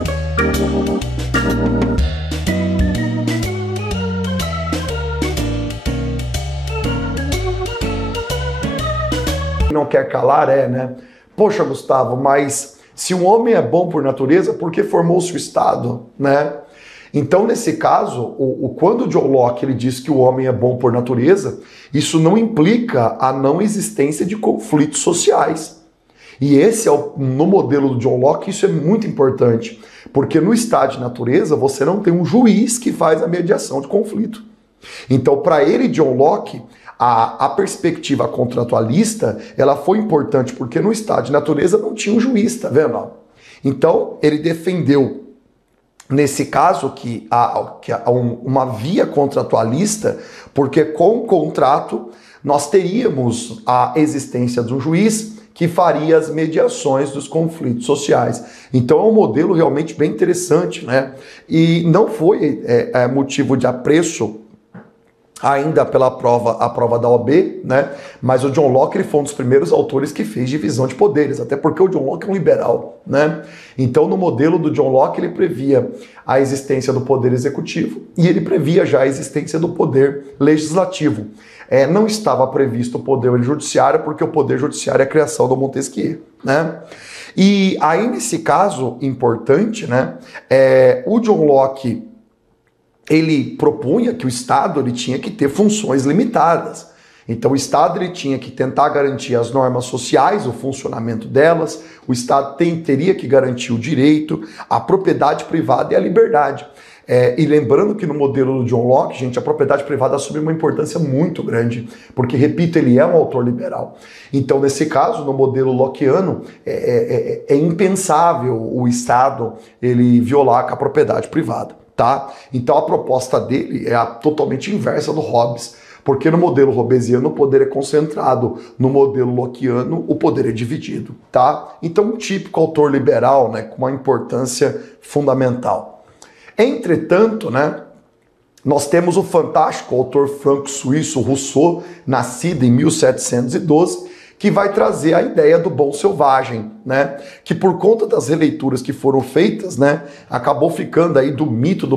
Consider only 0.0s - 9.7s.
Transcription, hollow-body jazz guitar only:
X:1
M:4/4
L:1/8
Q:"Swing" 1/4=124
K:G#m
V:1 name="Hollow-body jazz guitar"
c A z6 | z2 [F,B,D]3 z3 | z6 [E,A,=D] z | [D,A,C] z3 [D,A,C] z3 |
[E,=A,C] z2 [D,A,C] z4 |]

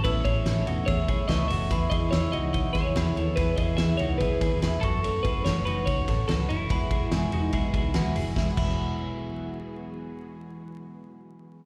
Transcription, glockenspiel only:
X:1
M:4/4
L:1/8
Q:1/4=144
K:E
V:1 name="Glockenspiel"
e'4 e'2 c'2 | b2 e'6- | e'6- e' c'- | c'8 |
b2 g4 b2 | b b6- b- | b8 |]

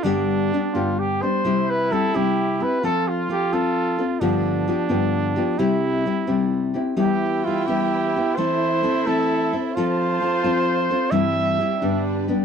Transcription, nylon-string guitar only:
X:1
M:6/8
L:1/8
Q:3/8=87
K:C
V:1 name="Nylon-string guitar"
[G,,D,G,B,DG]2 [G,B,DG] [G,,D,G,B,DG]2 [G,B,DG] | [C,G,CEG]2 [G,CEG] [C,G,CEG]2 [CEG] | [F,CFA]2 [F,CFA] [F,CFA]2 [CFA] | [G,,D,F,B,FG]2 [F,B,FG] [G,,D,F,B,FG]2 [F,B,FG] |
[C,G,CEG]2 [G,CEG] [C,G,CEG]2 [CEG] | [E,G,B,EG]2 [G,B,EG] [E,G,B,EG]2 [B,EG] | [E,A,CEA]2 [A,CEA] [E,A,CEA]2 [CEA] | [F,CFA]2 [F,CFA] [F,CFA]2 [CFA] |
[G,,E,G,CEG]2 [G,CEG] [G,,D,G,B,DG]2 [G,B,DG] |]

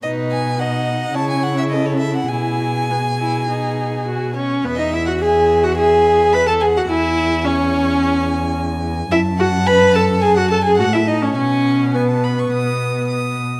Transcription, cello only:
X:1
M:4/4
L:1/8
Q:1/4=107
K:E
V:1 name="Cello" clef=bass
B,,4 C,4 | B,,6- B,, z | E,,8 | E,,8 |
F,,6 A,,2 | B,,4 B,,3 z |]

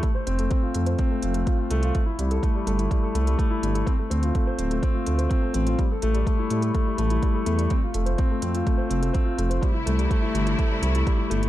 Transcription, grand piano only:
X:1
M:4/4
L:1/16
Q:1/4=125
K:Flyd
V:1 name="Grand piano"
A, c C A, C F A, c C A, F A, F F A, F | A, E G, A A, G, A, E G, A A, G, A, E G, A | C A, C F A, c C A, C F A, c C A, C F | G, A A, G, A, E G, A A, G, A, E G, A A, G, |
C F A, c C A, C F A, c C A, C F A, c | G, E A, G, A, E G, E A, G, A, E G, E A, G, |]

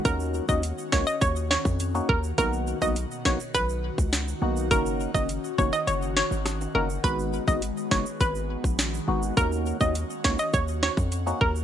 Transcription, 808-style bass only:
X:1
M:4/4
L:1/16
Q:1/4=103
K:D#phr
V:1 name="808-style bass" clef=bass
D,,3 D,,2 z C,, z D,,3 ^E,,3 D,,2 | B,,,3 B,,,2 z A,,, z B,,,3 C,,3 B,,,2 | F,,,3 F,,,2 z ^E,,, z F,,,3 G,,,3 F,,,2 | G,,,3 G,,,2 z F,,, z G,,,3 A,,,3 G,,,2 |
D,,3 D,,2 z C,, z D,,3 ^E,,3 D,,2 |]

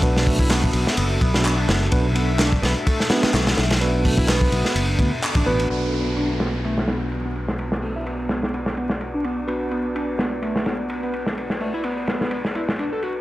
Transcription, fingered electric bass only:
X:1
M:4/4
L:1/16
Q:"Swing 16ths" 1/4=127
K:Bm
V:1 name="Fingered electric bass" clef=bass
B,,,6 B,,, z F,,,2 B,,,4 F,,,2 | B,,,6 B,,, z4 z B,,,2 B,,,2- | B,,,6 B,,, z F,,,2 D,, z2 A,,, A,,,2 | B,,,16- |
B,,,16- | B,,,16- | B,,,16 |]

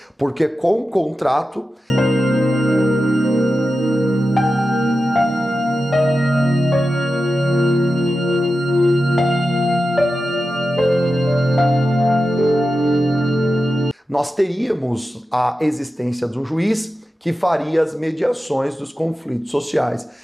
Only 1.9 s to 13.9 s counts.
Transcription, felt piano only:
X:1
M:3/4
L:1/8
Q:1/4=75
K:Bb
V:1 name="Felt piano"
c2 z4 | g2 f2 e2 | _d4- d z | f2 d2 c2 |
f4 z2 |]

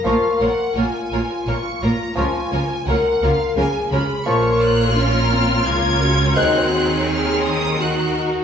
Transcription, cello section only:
X:1
M:3/4
L:1/8
Q:1/4=85
K:Bbphr
V:1 name="Cello section" clef=bass
B,, B,, B,, B,, B,, B,, | D, D, D, D, D, D, | [K:Bbm] B,,4 D,2 | E,6 |]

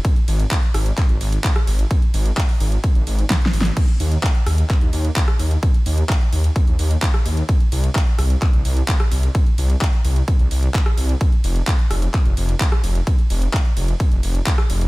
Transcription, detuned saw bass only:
X:1
M:4/4
L:1/16
Q:1/4=129
K:Cm
V:1 name="Detuned saw bass" clef=bass
z2 A,,, z3 A,,, z2 A,,, A,,, z3 A,,, z | z2 A,,, z3 A,,, z2 A,,, A,,, z3 A,,, z | z2 E,, z3 E,, z2 E,, E,, z3 E,, z | z2 E,, z3 E,, z2 E,, E,, z3 E,, z |
z2 C,, z3 C,, z2 C,, C,, z3 C,, z | z2 C,, z3 C,, z2 C,, C,, z3 C,, z | z2 F,,, z3 F,,, z2 F,,, F,,, z3 F,,, z | z2 F,,, z3 F,,, z2 F,,, F,,, z3 F,,, z |]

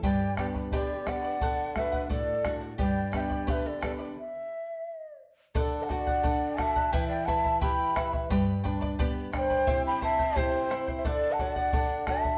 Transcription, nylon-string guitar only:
X:1
M:2/4
L:1/8
Q:1/4=87
K:Dmix
V:1 name="Nylon-string guitar"
G,, [B,DG] D, [B,DG] | D, [A,DF] A,, [A,DF] | G,, [B,DG] D, [B,DG] | z4 |
D, F D F | E, B G B | G,, D B, D | C, E C E |
D, F D F |]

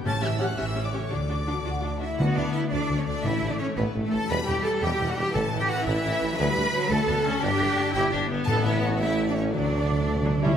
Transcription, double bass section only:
X:1
M:6/8
L:1/8
Q:3/8=114
K:D
V:1 name="Double bass section" clef=bass
A,,,3 A,,,3 | D,,3 D,,3 | D,, D,, z D,, D,, D,, | A,,, A,,, z A,,, A,,, A,,, |
E,, E,, z E,, E,, E,, | A,,, A,,, z A,,, A,,, A,,, | D,, D,, z D,, D,, D,, | G,,, G,,, z G,,, G,,, G,,, |
A,,,6 | D,,4- D,, z |]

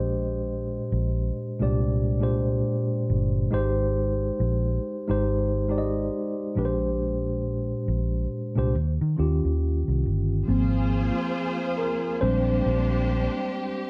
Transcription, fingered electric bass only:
X:1
M:4/4
L:1/16
Q:"Swing 16ths" 1/4=69
K:Bbmix
V:1 name="Fingered electric bass" clef=bass
B,,,4 B,,,2 z C,,4- C,, z2 G,,,2 | A,,,4 B,,,2 z A,,,4- A,,, z2 B,,,2- | B,,,4 B,,,2 z C,, E,, E, E,, E,,2 C,, G,,,2 | [K:Ab] A,,,3 z4 z B,,,2 B,,,3 z3 |]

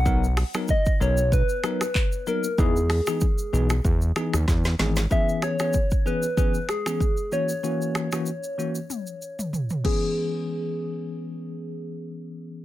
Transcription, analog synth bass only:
X:1
M:4/4
L:1/16
Q:"Swing 16ths" 1/4=95
K:C#dor
V:1 name="Analog synth bass" clef=bass
B,,,3 z3 B,,,3 z6 z | E,,3 z3 B,,,2 E,,2 z D,, E,,2 G,,,2 | z16 | z16 |
z16 |]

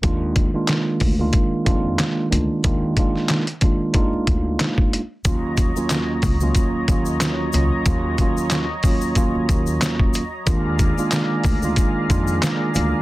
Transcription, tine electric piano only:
X:1
M:4/4
L:1/16
Q:"Swing 16ths" 1/4=92
K:Ebm
V:1 name="Tine electric piano"
[E,A,B,=DF]3 [E,A,B,DF]4 [E,A,B,DF]3 [E,A,B,DF]4 [E,A,B,DF]2 | [E,A,B,=DF]2 [E,A,B,DF]3 z [E,A,B,DF]2 [A,B,DEF]6 z2 | [E,,G,B,DF]3 [E,,G,B,DF]4 [E,,G,B,DF]3 [E,,G,B,DF]4 [E,,G,B,DF]2 | [E,,G,B,DF]2 [E,,G,B,DF]3 z [E,,G,B,DF]2 [E,,G,B,DF]6 z2 |
[E,A,B,=DF]3 [E,A,B,DF]4 [E,A,B,DF]3 [E,A,B,DF]4 [E,A,B,DF]2 |]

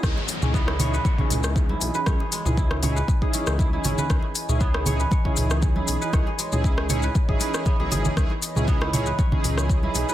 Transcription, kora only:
X:1
M:4/4
L:1/16
Q:"Swing 16ths" 1/4=118
K:C#m
V:1 name="Kora"
z3 C B, E c B c C z3 E z B | c G G, G E z c B z G C z E E C B | z3 C B, E c B c C z3 E z B | c G G, G E z c B z G B z B, G G G |
z3 C B, E c B c C z3 E z B |]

